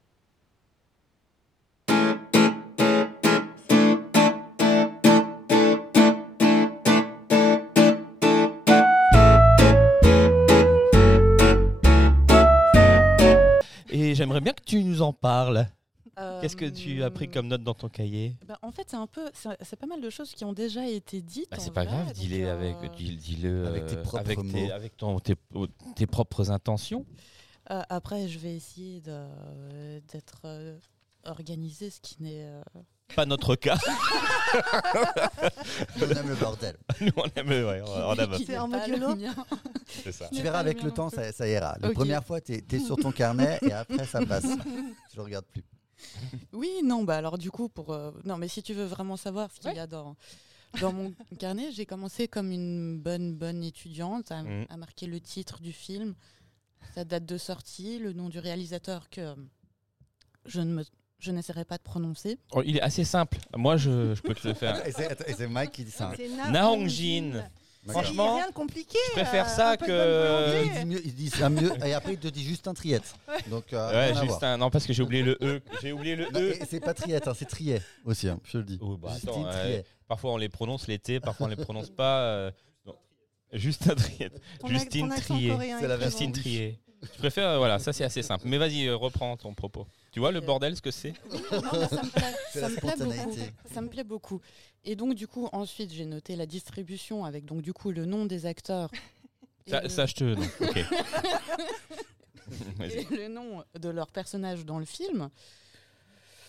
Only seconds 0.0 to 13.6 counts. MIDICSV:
0, 0, Header, 1, 5, 480
1, 0, Start_track
1, 0, Key_signature, 3, "major"
1, 0, Tempo, 452489
1, 1993, Time_signature, 4, 2, 24, 8
1, 14437, End_track
2, 0, Start_track
2, 0, Title_t, "Clarinet"
2, 0, Program_c, 0, 71
2, 9225, Note_on_c, 0, 78, 88
2, 9703, Note_on_c, 0, 76, 97
2, 9719, Note_off_c, 0, 78, 0
2, 10169, Note_off_c, 0, 76, 0
2, 10174, Note_on_c, 0, 73, 75
2, 10611, Note_off_c, 0, 73, 0
2, 10644, Note_on_c, 0, 71, 88
2, 11602, Note_on_c, 0, 69, 74
2, 11618, Note_off_c, 0, 71, 0
2, 12383, Note_off_c, 0, 69, 0
2, 13046, Note_on_c, 0, 76, 85
2, 13487, Note_off_c, 0, 76, 0
2, 13528, Note_on_c, 0, 75, 97
2, 14012, Note_on_c, 0, 73, 83
2, 14028, Note_off_c, 0, 75, 0
2, 14437, Note_off_c, 0, 73, 0
2, 14437, End_track
3, 0, Start_track
3, 0, Title_t, "Steel-string acoustic guitar"
3, 0, Program_c, 1, 25
3, 1997, Note_on_c, 1, 56, 58
3, 2005, Note_on_c, 1, 69, 57
3, 2006, Note_on_c, 1, 64, 61
3, 2225, Note_off_c, 1, 56, 0
3, 2229, Note_off_c, 1, 64, 0
3, 2229, Note_off_c, 1, 69, 0
3, 2491, Note_on_c, 1, 56, 62
3, 2496, Note_on_c, 1, 64, 75
3, 2501, Note_on_c, 1, 69, 77
3, 2604, Note_off_c, 1, 56, 0
3, 2606, Note_off_c, 1, 64, 0
3, 2609, Note_off_c, 1, 69, 0
3, 2967, Note_on_c, 1, 56, 56
3, 2972, Note_on_c, 1, 64, 53
3, 2974, Note_on_c, 1, 69, 57
3, 3190, Note_off_c, 1, 56, 0
3, 3192, Note_off_c, 1, 64, 0
3, 3193, Note_off_c, 1, 69, 0
3, 3443, Note_on_c, 1, 56, 75
3, 3449, Note_on_c, 1, 69, 84
3, 3452, Note_on_c, 1, 64, 73
3, 3560, Note_off_c, 1, 56, 0
3, 3563, Note_off_c, 1, 69, 0
3, 3564, Note_off_c, 1, 64, 0
3, 9689, Note_on_c, 1, 56, 50
3, 9690, Note_on_c, 1, 64, 56
3, 9696, Note_on_c, 1, 69, 61
3, 9911, Note_off_c, 1, 56, 0
3, 9912, Note_off_c, 1, 64, 0
3, 9915, Note_off_c, 1, 69, 0
3, 10160, Note_on_c, 1, 56, 70
3, 10163, Note_on_c, 1, 64, 83
3, 10170, Note_on_c, 1, 69, 81
3, 10279, Note_off_c, 1, 56, 0
3, 10281, Note_off_c, 1, 64, 0
3, 10284, Note_off_c, 1, 69, 0
3, 10639, Note_on_c, 1, 56, 56
3, 10646, Note_on_c, 1, 64, 62
3, 10648, Note_on_c, 1, 69, 64
3, 10867, Note_off_c, 1, 56, 0
3, 10870, Note_off_c, 1, 64, 0
3, 10871, Note_off_c, 1, 69, 0
3, 11118, Note_on_c, 1, 56, 75
3, 11124, Note_on_c, 1, 64, 84
3, 11127, Note_on_c, 1, 69, 82
3, 11238, Note_off_c, 1, 56, 0
3, 11241, Note_off_c, 1, 64, 0
3, 11242, Note_off_c, 1, 69, 0
3, 11599, Note_on_c, 1, 54, 59
3, 11602, Note_on_c, 1, 64, 56
3, 11605, Note_on_c, 1, 69, 58
3, 11826, Note_off_c, 1, 54, 0
3, 11828, Note_off_c, 1, 64, 0
3, 11830, Note_off_c, 1, 69, 0
3, 12078, Note_on_c, 1, 54, 82
3, 12081, Note_on_c, 1, 64, 79
3, 12089, Note_on_c, 1, 69, 72
3, 12198, Note_off_c, 1, 54, 0
3, 12199, Note_off_c, 1, 64, 0
3, 12203, Note_off_c, 1, 69, 0
3, 12563, Note_on_c, 1, 54, 54
3, 12567, Note_on_c, 1, 64, 59
3, 12571, Note_on_c, 1, 69, 51
3, 12788, Note_off_c, 1, 54, 0
3, 12790, Note_off_c, 1, 64, 0
3, 12792, Note_off_c, 1, 69, 0
3, 13032, Note_on_c, 1, 54, 73
3, 13040, Note_on_c, 1, 64, 87
3, 13041, Note_on_c, 1, 69, 91
3, 13155, Note_off_c, 1, 54, 0
3, 13159, Note_off_c, 1, 64, 0
3, 13159, Note_off_c, 1, 69, 0
3, 13524, Note_on_c, 1, 59, 61
3, 13534, Note_on_c, 1, 69, 61
3, 13748, Note_off_c, 1, 59, 0
3, 13753, Note_off_c, 1, 69, 0
3, 14008, Note_on_c, 1, 59, 72
3, 14017, Note_on_c, 1, 69, 83
3, 14122, Note_off_c, 1, 59, 0
3, 14127, Note_off_c, 1, 69, 0
3, 14437, End_track
4, 0, Start_track
4, 0, Title_t, "Steel-string acoustic guitar"
4, 0, Program_c, 2, 25
4, 1997, Note_on_c, 2, 52, 54
4, 2001, Note_on_c, 2, 57, 53
4, 2009, Note_on_c, 2, 61, 53
4, 2016, Note_on_c, 2, 68, 66
4, 2225, Note_off_c, 2, 52, 0
4, 2227, Note_off_c, 2, 57, 0
4, 2231, Note_off_c, 2, 61, 0
4, 2234, Note_off_c, 2, 68, 0
4, 2477, Note_on_c, 2, 52, 79
4, 2481, Note_on_c, 2, 57, 79
4, 2490, Note_on_c, 2, 68, 83
4, 2491, Note_on_c, 2, 61, 80
4, 2597, Note_off_c, 2, 52, 0
4, 2599, Note_off_c, 2, 57, 0
4, 2603, Note_off_c, 2, 68, 0
4, 2604, Note_off_c, 2, 61, 0
4, 2952, Note_on_c, 2, 52, 54
4, 2958, Note_on_c, 2, 57, 59
4, 2967, Note_on_c, 2, 61, 62
4, 2968, Note_on_c, 2, 68, 62
4, 3182, Note_off_c, 2, 52, 0
4, 3185, Note_off_c, 2, 57, 0
4, 3190, Note_off_c, 2, 61, 0
4, 3190, Note_off_c, 2, 68, 0
4, 3430, Note_on_c, 2, 52, 67
4, 3434, Note_on_c, 2, 57, 71
4, 3440, Note_on_c, 2, 61, 70
4, 3445, Note_on_c, 2, 68, 85
4, 3553, Note_off_c, 2, 52, 0
4, 3555, Note_off_c, 2, 57, 0
4, 3558, Note_off_c, 2, 61, 0
4, 3561, Note_off_c, 2, 68, 0
4, 3917, Note_on_c, 2, 52, 54
4, 3922, Note_on_c, 2, 57, 58
4, 3925, Note_on_c, 2, 62, 65
4, 3926, Note_on_c, 2, 64, 65
4, 3926, Note_on_c, 2, 69, 71
4, 4145, Note_off_c, 2, 52, 0
4, 4147, Note_off_c, 2, 57, 0
4, 4149, Note_off_c, 2, 62, 0
4, 4149, Note_off_c, 2, 64, 0
4, 4150, Note_off_c, 2, 69, 0
4, 4394, Note_on_c, 2, 52, 70
4, 4401, Note_on_c, 2, 57, 68
4, 4408, Note_on_c, 2, 62, 81
4, 4411, Note_on_c, 2, 64, 80
4, 4413, Note_on_c, 2, 69, 83
4, 4515, Note_off_c, 2, 52, 0
4, 4519, Note_off_c, 2, 57, 0
4, 4522, Note_off_c, 2, 62, 0
4, 4524, Note_off_c, 2, 64, 0
4, 4525, Note_off_c, 2, 69, 0
4, 4870, Note_on_c, 2, 52, 51
4, 4876, Note_on_c, 2, 57, 57
4, 4880, Note_on_c, 2, 62, 57
4, 4881, Note_on_c, 2, 64, 63
4, 4885, Note_on_c, 2, 69, 61
4, 5101, Note_off_c, 2, 52, 0
4, 5105, Note_off_c, 2, 57, 0
4, 5107, Note_off_c, 2, 62, 0
4, 5107, Note_off_c, 2, 64, 0
4, 5109, Note_off_c, 2, 69, 0
4, 5345, Note_on_c, 2, 57, 81
4, 5346, Note_on_c, 2, 52, 73
4, 5352, Note_on_c, 2, 62, 80
4, 5352, Note_on_c, 2, 64, 79
4, 5355, Note_on_c, 2, 69, 81
4, 5471, Note_off_c, 2, 52, 0
4, 5471, Note_off_c, 2, 57, 0
4, 5474, Note_off_c, 2, 62, 0
4, 5475, Note_off_c, 2, 64, 0
4, 5476, Note_off_c, 2, 69, 0
4, 5828, Note_on_c, 2, 52, 59
4, 5833, Note_on_c, 2, 62, 61
4, 5836, Note_on_c, 2, 57, 50
4, 5841, Note_on_c, 2, 64, 59
4, 5844, Note_on_c, 2, 69, 64
4, 6061, Note_off_c, 2, 52, 0
4, 6063, Note_off_c, 2, 62, 0
4, 6065, Note_off_c, 2, 57, 0
4, 6067, Note_off_c, 2, 64, 0
4, 6069, Note_off_c, 2, 69, 0
4, 6306, Note_on_c, 2, 52, 76
4, 6315, Note_on_c, 2, 62, 80
4, 6316, Note_on_c, 2, 57, 81
4, 6323, Note_on_c, 2, 64, 79
4, 6326, Note_on_c, 2, 69, 86
4, 6432, Note_off_c, 2, 52, 0
4, 6436, Note_off_c, 2, 62, 0
4, 6437, Note_off_c, 2, 57, 0
4, 6440, Note_off_c, 2, 64, 0
4, 6442, Note_off_c, 2, 69, 0
4, 6788, Note_on_c, 2, 52, 65
4, 6790, Note_on_c, 2, 57, 59
4, 6797, Note_on_c, 2, 62, 63
4, 6799, Note_on_c, 2, 64, 64
4, 6803, Note_on_c, 2, 69, 64
4, 7020, Note_off_c, 2, 52, 0
4, 7022, Note_off_c, 2, 57, 0
4, 7025, Note_off_c, 2, 62, 0
4, 7026, Note_off_c, 2, 64, 0
4, 7028, Note_off_c, 2, 69, 0
4, 7270, Note_on_c, 2, 52, 66
4, 7272, Note_on_c, 2, 57, 76
4, 7278, Note_on_c, 2, 62, 75
4, 7281, Note_on_c, 2, 64, 74
4, 7284, Note_on_c, 2, 69, 83
4, 7394, Note_off_c, 2, 52, 0
4, 7394, Note_off_c, 2, 57, 0
4, 7398, Note_off_c, 2, 62, 0
4, 7399, Note_off_c, 2, 64, 0
4, 7401, Note_off_c, 2, 69, 0
4, 7744, Note_on_c, 2, 52, 59
4, 7750, Note_on_c, 2, 57, 50
4, 7753, Note_on_c, 2, 62, 59
4, 7755, Note_on_c, 2, 64, 60
4, 7759, Note_on_c, 2, 69, 61
4, 7979, Note_off_c, 2, 52, 0
4, 7982, Note_off_c, 2, 57, 0
4, 7983, Note_off_c, 2, 62, 0
4, 7985, Note_off_c, 2, 64, 0
4, 7986, Note_off_c, 2, 69, 0
4, 8229, Note_on_c, 2, 52, 72
4, 8231, Note_on_c, 2, 57, 85
4, 8238, Note_on_c, 2, 64, 87
4, 8241, Note_on_c, 2, 62, 79
4, 8244, Note_on_c, 2, 69, 87
4, 8353, Note_off_c, 2, 52, 0
4, 8354, Note_off_c, 2, 57, 0
4, 8358, Note_off_c, 2, 64, 0
4, 8359, Note_off_c, 2, 62, 0
4, 8361, Note_off_c, 2, 69, 0
4, 8716, Note_on_c, 2, 52, 55
4, 8724, Note_on_c, 2, 57, 54
4, 8724, Note_on_c, 2, 62, 60
4, 8728, Note_on_c, 2, 64, 61
4, 8730, Note_on_c, 2, 69, 58
4, 8945, Note_off_c, 2, 52, 0
4, 8949, Note_off_c, 2, 57, 0
4, 8949, Note_off_c, 2, 62, 0
4, 8951, Note_off_c, 2, 64, 0
4, 8952, Note_off_c, 2, 69, 0
4, 9194, Note_on_c, 2, 52, 69
4, 9195, Note_on_c, 2, 57, 76
4, 9200, Note_on_c, 2, 64, 78
4, 9201, Note_on_c, 2, 62, 67
4, 9206, Note_on_c, 2, 69, 82
4, 9316, Note_off_c, 2, 52, 0
4, 9316, Note_off_c, 2, 57, 0
4, 9319, Note_off_c, 2, 62, 0
4, 9319, Note_off_c, 2, 64, 0
4, 9322, Note_off_c, 2, 69, 0
4, 9684, Note_on_c, 2, 49, 57
4, 9685, Note_on_c, 2, 52, 54
4, 9688, Note_on_c, 2, 57, 58
4, 9690, Note_on_c, 2, 61, 58
4, 9696, Note_on_c, 2, 68, 60
4, 9909, Note_off_c, 2, 49, 0
4, 9909, Note_off_c, 2, 52, 0
4, 9911, Note_off_c, 2, 57, 0
4, 9912, Note_off_c, 2, 61, 0
4, 9915, Note_off_c, 2, 68, 0
4, 10165, Note_on_c, 2, 49, 73
4, 10167, Note_on_c, 2, 52, 79
4, 10173, Note_on_c, 2, 61, 85
4, 10174, Note_on_c, 2, 57, 83
4, 10178, Note_on_c, 2, 68, 86
4, 10281, Note_off_c, 2, 49, 0
4, 10283, Note_off_c, 2, 52, 0
4, 10285, Note_off_c, 2, 61, 0
4, 10286, Note_off_c, 2, 57, 0
4, 10288, Note_off_c, 2, 68, 0
4, 10648, Note_on_c, 2, 49, 52
4, 10650, Note_on_c, 2, 52, 58
4, 10656, Note_on_c, 2, 57, 57
4, 10657, Note_on_c, 2, 61, 64
4, 10659, Note_on_c, 2, 68, 61
4, 10871, Note_off_c, 2, 49, 0
4, 10872, Note_off_c, 2, 52, 0
4, 10875, Note_off_c, 2, 57, 0
4, 10875, Note_off_c, 2, 61, 0
4, 10876, Note_off_c, 2, 68, 0
4, 11121, Note_on_c, 2, 49, 70
4, 11124, Note_on_c, 2, 52, 84
4, 11125, Note_on_c, 2, 57, 74
4, 11128, Note_on_c, 2, 61, 81
4, 11135, Note_on_c, 2, 68, 82
4, 11239, Note_off_c, 2, 49, 0
4, 11241, Note_off_c, 2, 52, 0
4, 11241, Note_off_c, 2, 57, 0
4, 11243, Note_off_c, 2, 61, 0
4, 11246, Note_off_c, 2, 68, 0
4, 11589, Note_on_c, 2, 49, 62
4, 11597, Note_on_c, 2, 52, 55
4, 11597, Note_on_c, 2, 57, 62
4, 11603, Note_on_c, 2, 61, 59
4, 11605, Note_on_c, 2, 66, 61
4, 11821, Note_off_c, 2, 49, 0
4, 11825, Note_off_c, 2, 52, 0
4, 11825, Note_off_c, 2, 57, 0
4, 11828, Note_off_c, 2, 61, 0
4, 11829, Note_off_c, 2, 66, 0
4, 12081, Note_on_c, 2, 49, 77
4, 12083, Note_on_c, 2, 52, 81
4, 12087, Note_on_c, 2, 57, 83
4, 12090, Note_on_c, 2, 61, 74
4, 12095, Note_on_c, 2, 66, 85
4, 12199, Note_off_c, 2, 49, 0
4, 12200, Note_off_c, 2, 52, 0
4, 12202, Note_off_c, 2, 57, 0
4, 12203, Note_off_c, 2, 61, 0
4, 12206, Note_off_c, 2, 66, 0
4, 12561, Note_on_c, 2, 49, 56
4, 12563, Note_on_c, 2, 52, 62
4, 12566, Note_on_c, 2, 57, 61
4, 12568, Note_on_c, 2, 66, 64
4, 12570, Note_on_c, 2, 61, 66
4, 12787, Note_off_c, 2, 49, 0
4, 12788, Note_off_c, 2, 52, 0
4, 12789, Note_off_c, 2, 57, 0
4, 12791, Note_off_c, 2, 66, 0
4, 12792, Note_off_c, 2, 61, 0
4, 13037, Note_on_c, 2, 49, 75
4, 13044, Note_on_c, 2, 52, 72
4, 13046, Note_on_c, 2, 57, 74
4, 13046, Note_on_c, 2, 61, 81
4, 13053, Note_on_c, 2, 66, 79
4, 13157, Note_off_c, 2, 49, 0
4, 13160, Note_off_c, 2, 52, 0
4, 13161, Note_off_c, 2, 57, 0
4, 13161, Note_off_c, 2, 61, 0
4, 13165, Note_off_c, 2, 66, 0
4, 13510, Note_on_c, 2, 47, 63
4, 13514, Note_on_c, 2, 63, 61
4, 13515, Note_on_c, 2, 54, 59
4, 13515, Note_on_c, 2, 57, 58
4, 13523, Note_on_c, 2, 66, 58
4, 13741, Note_off_c, 2, 47, 0
4, 13744, Note_off_c, 2, 54, 0
4, 13744, Note_off_c, 2, 57, 0
4, 13744, Note_off_c, 2, 63, 0
4, 13748, Note_off_c, 2, 66, 0
4, 13985, Note_on_c, 2, 47, 68
4, 13988, Note_on_c, 2, 54, 73
4, 13990, Note_on_c, 2, 57, 89
4, 13996, Note_on_c, 2, 63, 81
4, 14002, Note_on_c, 2, 66, 82
4, 14111, Note_off_c, 2, 47, 0
4, 14112, Note_off_c, 2, 54, 0
4, 14113, Note_off_c, 2, 57, 0
4, 14116, Note_off_c, 2, 63, 0
4, 14119, Note_off_c, 2, 66, 0
4, 14437, End_track
5, 0, Start_track
5, 0, Title_t, "Upright bass"
5, 0, Program_c, 3, 32
5, 9669, Note_on_c, 3, 33, 72
5, 10439, Note_off_c, 3, 33, 0
5, 10630, Note_on_c, 3, 40, 68
5, 11400, Note_off_c, 3, 40, 0
5, 11593, Note_on_c, 3, 30, 76
5, 12361, Note_off_c, 3, 30, 0
5, 12552, Note_on_c, 3, 37, 65
5, 13321, Note_off_c, 3, 37, 0
5, 13512, Note_on_c, 3, 30, 78
5, 14280, Note_off_c, 3, 30, 0
5, 14437, End_track
0, 0, End_of_file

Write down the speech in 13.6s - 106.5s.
et j'aimerais bien que tu nous en parles. Qu'est-ce que tu as pris Euh, comme note dans ton cahier? Bah, En fait, c'est un peu, c'est pas mal de choses qui ont déjà été dites. Bah, C'est pas vrai, grave, euh, avec, dis- dis-le Avec tes euh, propres avec tes, mots. avec ton, tes, tes propres intentions. euh, après, je vais essayer d'être euh, organisé, ce qui n'est. Euh, Pas notre cas. On aime le bordel. Nous, on aime, ouais, on aime. C'est ça. Tu verras avec le temps, ça, ça ira. La première fois, tu es, sur ton carnet et après, ça passe. Je le regarde plus. Oui, non, bah alors du coup, pour. euh, non, mais si tu veux vraiment savoir ce qu'il Ouais. y a dans. Dans mon carnet, j'ai commencé comme une bonne bonne étudiante à, à marquer le titre du film, sa date de sortie, le nom du réalisateur que je ne me je n'essaierai pas de prononcer. Oh, il est assez simple. Moi, je, je peux te le faire. Et c'est Mike qui dit ça. C'est Naong Jin. C'est Franchement, rien de compliqué. je préfère euh, ça que- Il dit, mieux, il dit ça mieux et après il te dit juste un triette. Donc, euh, Ouais, juste un. Non, parce que j'ai oublié le E. J'ai oublié le Non, E. et c'est pas triette, hein, c'est triet aussi, hein, je le dis. Oh, bah, Justine attends. Triet. Parfois, on les prononce T, parfois, on les prononce pas. euh. Juste Justine accent Trier. coréen C'est est la Justine bon. Je préfère, voilà, ça c'est assez simple. Mais vas-y, euh, reprends ton propos. Tu vois le Euh, bordel, ce que c'est Non, ça me plaît, ça me plaît beaucoup. Ça me plaît beaucoup. Et donc du coup, ensuite, j'ai noté la distribution avec donc du coup le nom des acteurs. ça, le- ça, je te. non, Ok. Vas-y. et le nom de leurs personnages dans le film.